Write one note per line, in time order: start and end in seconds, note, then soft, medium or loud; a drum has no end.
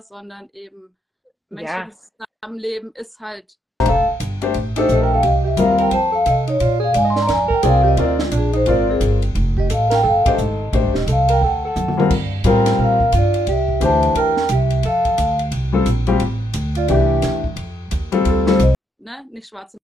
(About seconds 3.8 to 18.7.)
3.86 4.06 F1 medium
3.86 4.08 A4 medium
3.86 4.00 F5 medium
3.86 ride medium
4.08 muted upright bass stroke soft
4.20 4.54 G1 loud
4.20 hi-hat pedal medium
4.20 ride medium
4.42 4.53 A3 medium
4.42 4.54 D4 medium
4.42 4.54 G4 medium
4.42 4.54 C5 medium
4.42 ride soft
4.54 4.88 A1 medium
4.54 ride medium
4.76 5.21 A3 medium
4.76 5.21 D4 medium
4.76 4.88 D#4 medium
4.76 5.22 G4 medium
4.76 5.22 A4 medium
4.76 4.90 C5 medium
4.76 ride medium
4.89 5.23 A#1 medium
4.89 5.01 A4 medium
4.89 5.02 D#5 medium
4.89 hi-hat pedal medium
5.02 5.12 A#4 medium
5.02 5.13 G5 medium
5.14 5.23 A4 medium
5.14 5.24 F5 medium
5.23 5.56 C2 medium
5.23 5.43 G4 medium
5.23 5.46 D#5 medium
5.23 ride medium
5.44 5.57 G4 medium
5.44 5.59 E5 medium
5.57 5.91 D#2 medium
5.57 5.92 G3 medium
5.57 5.92 C4 medium
5.57 5.93 F4 medium
5.57 5.78 A#4 medium
5.57 5.93 A#4 medium
5.57 hi-hat pedal medium
5.57 ride medium
5.62 5.81 F5 medium
5.78 5.91 A#4 medium
5.78 5.93 G5 medium
5.78 ride soft
5.91 6.25 F2 medium
5.91 6.11 C5 medium
5.91 6.14 A5 medium
5.91 ride medium
6.12 6.25 A4 medium
6.12 6.27 F5 medium
6.26 6.60 C3 medium
6.26 6.46 A4 medium
6.26 6.49 D#5 medium
6.26 hi-hat pedal medium
6.26 ride medium
6.47 6.60 D#4 medium
6.47 6.61 C#5 medium
6.47 ride soft
6.60 6.94 A#2 medium
6.60 6.79 F4 medium
6.60 6.83 D5 medium
6.60 ride medium
6.80 6.93 G#4 medium
6.84 6.96 F5 medium
6.94 7.28 G#2 medium
6.94 7.04 D5 medium
6.94 7.07 G#5 medium
6.94 hi-hat pedal medium
6.94 ride medium
7.05 7.15 D#5 medium
7.10 7.19 C6 loud
7.16 7.27 D5 medium
7.16 snare soft
7.22 7.31 A#5 medium
7.28 7.49 F2 medium
7.28 7.48 D5 medium
7.28 snare soft
7.28 ride medium
7.33 7.52 G#5 medium
7.48 7.61 A#4 medium
7.48 muted upright bass stroke soft
7.48 kick medium
7.54 7.65 G5 medium
7.63 7.97 C2 medium
7.63 7.97 C4 medium
7.63 7.97 F4 medium
7.63 7.83 G#4 medium
7.63 7.98 A#4 medium
7.63 7.99 D5 medium
7.63 hi-hat pedal medium
7.63 ride medium
7.68 7.87 F5 medium
7.83 7.96 G4 medium
7.88 7.99 D#5 medium
7.97 8.31 D2 medium
7.97 8.18 C4 medium
7.97 8.18 F4 medium
7.97 8.18 A#4 medium
7.97 8.18 D5 medium
7.97 ride medium
8.03 8.22 D5 medium
8.19 8.31 G#3 soft
8.19 snare medium
8.23 8.34 F4 medium
8.31 8.65 A#1 medium
8.31 8.52 D4 medium
8.31 hi-hat pedal medium
8.31 ride medium
8.38 8.56 G#4 medium
8.53 8.66 D#4 medium
8.53 8.68 C5 medium
8.53 ride soft
8.66 9.00 G#1 medium
8.66 9.18 C4 medium
8.66 9.18 F4 medium
8.66 8.87 F4 medium
8.66 9.19 A#4 medium
8.66 9.19 D5 medium
8.66 ride medium
8.70 8.89 D5 medium
8.89 9.01 C4 medium
8.89 8.98 G#4 medium
9.00 9.34 G1 medium
9.00 hi-hat pedal medium
9.00 ride medium
9.22 ride soft
9.35 9.69 F1 medium
9.35 ride medium
9.57 9.69 G4 medium
9.57 9.71 D#5 medium
9.57 kick medium
9.70 10.03 A1 medium
9.70 9.90 A4 medium
9.70 9.92 F5 medium
9.70 hi-hat pedal medium
9.70 ride medium
9.90 10.03 A#4 medium
9.90 snare soft
9.90 ride medium
9.94 10.05 G5 loud
10.03 10.24 G1 medium
10.03 10.24 A4 medium
10.08 10.27 F5 medium
10.25 10.37 A3 medium
10.25 10.38 D4 medium
10.25 10.38 G4 medium
10.25 10.69 A4 medium
10.25 10.38 C5 medium
10.25 10.71 D#5 medium
10.25 muted upright bass stroke soft
10.25 kick medium
10.25 ride medium
10.38 10.72 G#1 medium
10.38 hi-hat pedal medium
10.73 10.84 A1 medium
10.73 10.92 A3 medium
10.73 10.92 D4 medium
10.73 10.93 G4 medium
10.73 10.93 C5 medium
10.73 ride medium
10.84 10.95 G1 medium
10.94 11.06 D#1 medium
10.94 11.06 G4 medium
10.94 snare soft
10.98 11.09 D#5 medium
11.07 11.40 C2 medium
11.07 11.28 A4 medium
11.07 hi-hat pedal soft
11.07 ride medium
11.12 11.30 F5 medium
11.29 11.41 A#4 medium
11.29 ride medium
11.33 11.43 G5 loud
11.41 11.75 D2 medium
11.41 11.63 A4 medium
11.47 11.65 F#5 medium
11.65 12.08 A4 medium
11.65 12.09 F#5 medium
11.76 12.09 F#2 medium
11.76 hi-hat pedal medium
11.76 mid tom soft
11.88 mid tom medium
11.97 12.09 G3 medium
11.97 12.09 C4 medium
11.97 12.10 F4 medium
11.97 12.10 A#4 medium
11.97 mid tom medium
12.10 12.44 G2 medium
12.10 kick medium
12.10 crash medium
12.44 12.78 A2 medium
12.44 12.96 G3 medium
12.44 12.96 C4 medium
12.44 12.97 F4 medium
12.44 12.77 A#4 medium
12.44 12.97 A#4 medium
12.44 hi-hat pedal medium
12.44 ride medium
12.49 12.79 G5 medium
12.66 snare soft
12.66 ride medium
12.79 13.12 A#2 medium
12.79 13.11 A#4 medium
12.84 13.13 F5 medium
13.00 kick medium
13.12 13.46 G2 medium
13.12 13.46 F4 medium
13.12 hi-hat pedal medium
13.12 ride medium
13.18 13.48 D5 medium
13.34 ride soft
13.47 13.81 C2 medium
13.47 13.83 G4 medium
13.47 ride medium
13.52 14.02 E5 medium
13.68 kick soft
13.80 14.14 D2 medium
13.80 14.32 E3 medium
13.80 14.33 A3 medium
13.80 14.33 D4 medium
13.80 14.33 G4 medium
13.80 14.15 C5 medium
13.80 hi-hat pedal medium
13.80 ride medium
13.85 14.15 A5 medium
14.03 ride soft
14.15 14.48 E2 medium
14.15 14.48 A#4 medium
14.15 ride medium
14.19 14.50 G5 medium
14.37 snare soft
14.49 14.83 C2 medium
14.49 14.83 G4 medium
14.49 hi-hat pedal medium
14.49 ride medium
14.54 14.84 E5 medium
14.70 ride soft
14.83 15.17 F2 medium
14.83 15.36 A4 medium
14.83 15.37 F5 medium
14.83 ride medium
15.05 kick soft
15.05 ride soft
15.18 15.51 D2 medium
15.18 hi-hat pedal medium
15.18 ride medium
15.39 ride soft
15.52 15.85 C2 medium
15.52 ride medium
15.73 15.85 G3 medium
15.73 15.85 C4 medium
15.73 15.85 F4 medium
15.73 15.86 A4 medium
15.86 16.20 A#1 medium
15.86 hi-hat pedal medium
15.86 ride medium
16.07 16.19 G3 medium
16.07 16.19 C4 medium
16.07 16.20 F4 medium
16.07 16.20 G4 medium
16.07 ride soft
16.20 16.54 A1 medium
16.20 ride medium
16.54 16.88 D2 medium
16.54 hi-hat pedal medium
16.54 ride medium
16.75 16.89 F4 medium
16.75 16.90 D5 medium
16.75 ride soft
16.88 17.22 C2 medium
16.88 17.40 E3 medium
16.88 17.41 A3 medium
16.88 17.41 D4 medium
16.88 17.41 G4 medium
16.88 17.42 E5 medium
16.88 ride medium
17.22 17.56 E2 medium
17.22 snare soft
17.22 hi-hat pedal medium
17.22 ride medium
17.44 kick medium
17.56 17.90 F2 medium
17.56 ride medium
17.91 18.25 D#2 medium
17.91 hi-hat pedal medium
17.91 ride medium
18.12 18.45 G3 medium
18.12 18.45 C4 medium
18.12 18.45 F4 medium
18.12 18.45 A4 medium
18.12 ride soft
18.25 18.58 D2 medium
18.25 ride medium
18.30 18.49 A4 medium
18.47 18.59 G3 medium
18.47 18.59 C4 medium
18.47 18.59 F4 medium
18.47 18.59 A4 medium
18.47 18.61 C5 medium
18.47 snare soft
18.59 18.75 C2 medium
18.59 18.75 D#5 medium
18.59 hi-hat pedal medium
18.59 ride medium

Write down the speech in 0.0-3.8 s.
sondern eben menschliches ja. Zusammenleben ist halt